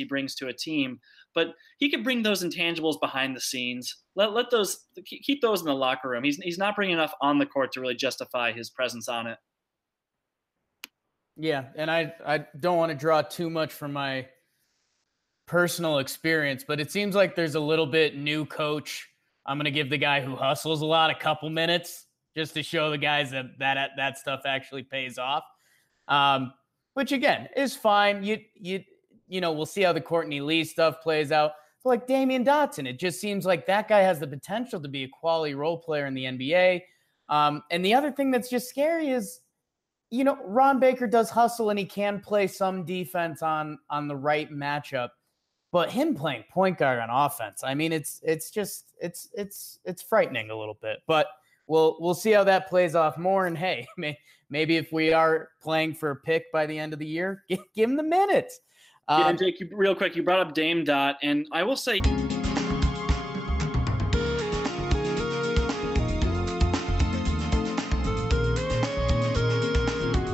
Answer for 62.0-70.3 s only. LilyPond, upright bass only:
\new Staff \with { instrumentName = "Upright bass" } { \clef bass \time 4/4 \key f \phrygian \tempo 4 = 115 des,8 r16 des16 r16 des,16 des8 des8 r16 des,16 r16 des,16 ces,16 c,16 | des,8 r16 des16 r16 des,16 des8 des8 r16 des,16 r16 des,16 ees,,16 fes,,16 | f,,8 r16 f,16 r16 f,,16 f,8 ees,8 r8. c,16 aes,,16 a,,16 | bes,,8 r16 bes,16 r16 bes,,16 bes,8 bes,8 r16 bes,,16 r16 bes,,16 ges,,16 g,,16 | }